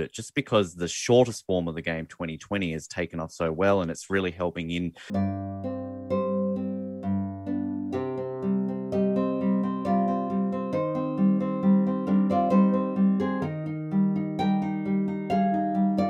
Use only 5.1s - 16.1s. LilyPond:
\new Staff \with { instrumentName = "Nylon-string guitar" } { \time 3/4 \key c \minor \tempo 4 = 66 << { d''4 c''4 r4 | <c' g'>4 <g' ees''>4 <f' d''>4 | <ees' c''>4. <d' bes'>16 <f' d''>16 <ees' c''>8. <c' aes'>16 | <ees' bes'>4 <bes' g''>4 <aes' f''>8. <f' d''>16 | } \\ { g,8 c'8 g8 c'8 g,8 <b d'>8 | c16 c'16 g16 c'16 g16 c'16 g16 c'16 g16 c'16 g16 c'16 | ees16 c'16 g16 c'16 g16 c'16 g16 c'16 g16 c'16 g8 | ees16 ees'16 g16 ees'16 g16 ees'16 g16 ees'16 g16 ees'16 g16 ees'16 | } >> }